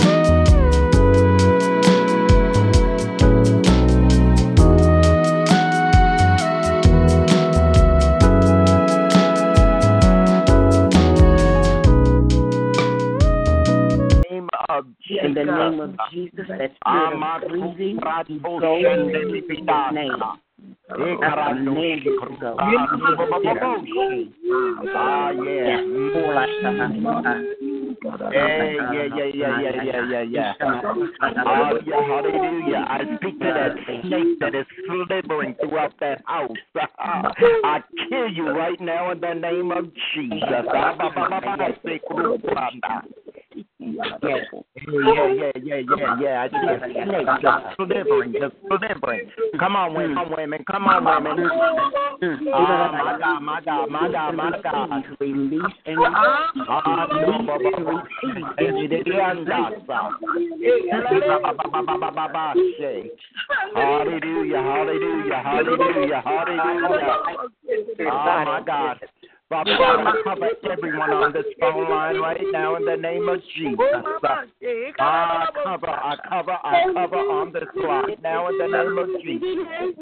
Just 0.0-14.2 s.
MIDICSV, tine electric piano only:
0, 0, Header, 1, 2, 480
1, 0, Start_track
1, 0, Key_signature, 4, "major"
1, 0, Tempo, 909091
1, 493, Time_signature, 4, 2, 24, 8
1, 7513, End_track
2, 0, Start_track
2, 0, Title_t, "Tine electric piano"
2, 0, Program_c, 0, 4
2, 0, Control_c, 0, 64, 127
2, 0, Note_on_c, 0, 52, 73
2, 0, Note_on_c, 0, 59, 68
2, 0, Note_on_c, 0, 63, 71
2, 0, Note_on_c, 0, 66, 59
2, 0, Note_on_c, 0, 68, 76
2, 323, Note_off_c, 0, 52, 0
2, 325, Note_off_c, 0, 59, 0
2, 326, Note_off_c, 0, 63, 0
2, 328, Note_off_c, 0, 66, 0
2, 330, Note_off_c, 0, 68, 0
2, 489, Note_on_c, 0, 54, 85
2, 493, Note_on_c, 0, 61, 71
2, 495, Note_on_c, 0, 64, 71
2, 496, Note_on_c, 0, 68, 76
2, 500, Control_c, 0, 64, 0
2, 500, Note_on_c, 0, 69, 72
2, 503, Note_on_c, 0, 71, 89
2, 605, Control_c, 0, 64, 127
2, 1221, Note_off_c, 0, 54, 0
2, 1222, Note_off_c, 0, 61, 0
2, 1223, Note_off_c, 0, 64, 0
2, 1224, Note_off_c, 0, 68, 0
2, 1226, Note_off_c, 0, 69, 0
2, 1228, Note_off_c, 0, 71, 0
2, 1693, Note_on_c, 0, 54, 83
2, 1695, Note_on_c, 0, 61, 75
2, 1698, Note_on_c, 0, 64, 81
2, 1701, Note_on_c, 0, 68, 78
2, 1704, Note_on_c, 0, 69, 76
2, 1706, Note_on_c, 0, 71, 97
2, 1930, Note_off_c, 0, 54, 0
2, 1932, Note_on_c, 0, 47, 82
2, 1934, Note_off_c, 0, 61, 0
2, 1935, Note_off_c, 0, 64, 0
2, 1936, Note_on_c, 0, 54, 70
2, 1937, Note_off_c, 0, 68, 0
2, 1939, Note_off_c, 0, 69, 0
2, 1939, Control_c, 0, 64, 0
2, 1939, Note_on_c, 0, 60, 81
2, 1940, Note_off_c, 0, 71, 0
2, 1943, Note_on_c, 0, 63, 73
2, 1946, Note_on_c, 0, 69, 93
2, 2033, Control_c, 0, 64, 127
2, 2323, Note_off_c, 0, 47, 0
2, 2325, Note_off_c, 0, 54, 0
2, 2327, Note_off_c, 0, 60, 0
2, 2329, Note_off_c, 0, 63, 0
2, 2330, Note_off_c, 0, 69, 0
2, 2414, Note_on_c, 0, 52, 89
2, 2417, Note_on_c, 0, 59, 75
2, 2420, Note_on_c, 0, 63, 75
2, 2421, Control_c, 0, 64, 0
2, 2424, Note_on_c, 0, 66, 76
2, 2426, Note_on_c, 0, 68, 91
2, 2515, Control_c, 0, 64, 127
2, 3143, Note_off_c, 0, 52, 0
2, 3144, Note_off_c, 0, 59, 0
2, 3146, Note_off_c, 0, 63, 0
2, 3148, Note_off_c, 0, 66, 0
2, 3149, Note_off_c, 0, 68, 0
2, 3612, Note_on_c, 0, 52, 75
2, 3616, Note_on_c, 0, 59, 71
2, 3620, Note_on_c, 0, 51, 62
2, 3623, Note_on_c, 0, 66, 62
2, 3625, Note_on_c, 0, 70, 55
2, 3656, Note_off_c, 0, 70, 0
2, 3661, Note_on_c, 0, 71, 80
2, 4164, Note_off_c, 0, 52, 0
2, 4166, Note_off_c, 0, 59, 0
2, 4168, Note_off_c, 0, 51, 0
2, 4169, Note_off_c, 0, 66, 0
2, 4188, Note_off_c, 0, 71, 0
2, 4334, Note_on_c, 0, 54, 90
2, 4337, Note_on_c, 0, 61, 88
2, 4339, Control_c, 0, 64, 0
2, 4339, Note_on_c, 0, 64, 96
2, 4343, Note_on_c, 0, 68, 90
2, 4345, Note_on_c, 0, 69, 94
2, 4348, Note_on_c, 0, 71, 103
2, 4436, Control_c, 0, 64, 127
2, 5063, Note_off_c, 0, 54, 0
2, 5065, Note_off_c, 0, 61, 0
2, 5065, Note_off_c, 0, 64, 0
2, 5068, Note_off_c, 0, 68, 0
2, 5069, Note_off_c, 0, 69, 0
2, 5070, Note_off_c, 0, 71, 0
2, 5531, Note_on_c, 0, 54, 83
2, 5534, Note_on_c, 0, 61, 74
2, 5536, Note_on_c, 0, 64, 83
2, 5540, Note_on_c, 0, 68, 76
2, 5541, Note_on_c, 0, 69, 74
2, 5544, Note_on_c, 0, 71, 94
2, 5772, Note_off_c, 0, 54, 0
2, 5772, Note_on_c, 0, 52, 87
2, 5773, Note_off_c, 0, 61, 0
2, 5775, Note_off_c, 0, 64, 0
2, 5775, Note_on_c, 0, 59, 67
2, 5776, Note_off_c, 0, 68, 0
2, 5777, Note_off_c, 0, 69, 0
2, 5778, Note_off_c, 0, 71, 0
2, 5778, Note_on_c, 0, 63, 76
2, 5778, Note_on_c, 0, 78, 63
2, 5780, Control_c, 0, 64, 0
2, 5783, Note_on_c, 0, 66, 82
2, 5785, Note_on_c, 0, 68, 81
2, 5861, Control_c, 0, 64, 127
2, 6074, Note_off_c, 0, 78, 0
2, 6101, Note_on_c, 0, 80, 70
2, 6163, Note_off_c, 0, 52, 0
2, 6165, Note_off_c, 0, 59, 0
2, 6166, Note_off_c, 0, 63, 0
2, 6169, Note_off_c, 0, 66, 0
2, 6170, Note_off_c, 0, 68, 0
2, 6246, Note_off_c, 0, 80, 0
2, 6255, Note_on_c, 0, 47, 66
2, 6257, Note_on_c, 0, 54, 58
2, 6260, Control_c, 0, 64, 0
2, 6260, Note_on_c, 0, 57, 62
2, 6263, Note_on_c, 0, 61, 67
2, 6266, Note_on_c, 0, 63, 67
2, 6268, Note_on_c, 0, 68, 78
2, 6360, Control_c, 0, 64, 127
2, 6984, Note_off_c, 0, 47, 0
2, 6985, Note_off_c, 0, 54, 0
2, 6986, Note_off_c, 0, 57, 0
2, 6988, Note_off_c, 0, 61, 0
2, 6989, Note_off_c, 0, 63, 0
2, 6990, Note_off_c, 0, 68, 0
2, 7212, Note_on_c, 0, 47, 57
2, 7214, Note_on_c, 0, 54, 52
2, 7216, Note_on_c, 0, 57, 51
2, 7220, Note_on_c, 0, 61, 50
2, 7222, Note_on_c, 0, 63, 56
2, 7226, Note_on_c, 0, 71, 62
2, 7513, Note_off_c, 0, 47, 0
2, 7513, Note_off_c, 0, 54, 0
2, 7513, Note_off_c, 0, 57, 0
2, 7513, Note_off_c, 0, 61, 0
2, 7513, Note_off_c, 0, 63, 0
2, 7513, Note_off_c, 0, 71, 0
2, 7513, End_track
0, 0, End_of_file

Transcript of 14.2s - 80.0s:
name of Jesus. In the name of Jesus, that spirit of breathing, go in Jesus' name. I command you to go. Ah, yeah. Hey, ah, uh, yeah, yeah, yeah, yeah, yeah, yeah, yeah. Hallelujah, hallelujah. I speak to that snake that is slithering throughout that house. I kill you right now in the name of Jesus. Yeah, yeah, yeah, yeah, yeah. I see a snake just slithering, just slithering. Come on, women, come on, women, come on, women. Ah, my God, my God, my God, my God. Release and Ah, no, ba, ba, ba. Eh, eh, eh, eh, andasa. Ba, ba, ba, ba, ba, ba, ba, ba, say. Hallelujah, hallelujah, hallelujah, hallelujah. Oh, my God. Father God, I cover everyone on this phone line right now in the name of Jesus. I cover, I cover, I cover on this line now in the name of Jesus.